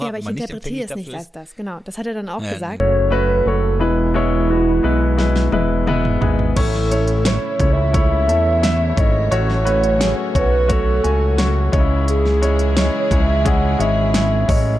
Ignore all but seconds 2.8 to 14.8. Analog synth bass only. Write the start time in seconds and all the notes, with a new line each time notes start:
Already playing: F#1
3.46 F#1
3.81 E1
4.84 B1
5.53 E1
6.21 G#1
6.57 A1
7.60 C#2
8.28 E2
8.97 G#1
9.31 A1
10.35 B1
11.05 C#2
11.73 C#2
13.11 C#2
13.80 G#1
14.49 A1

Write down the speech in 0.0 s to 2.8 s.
Ja, aber ich interpretiere es nicht als das, genau. Das hat er dann auch ja, gesagt.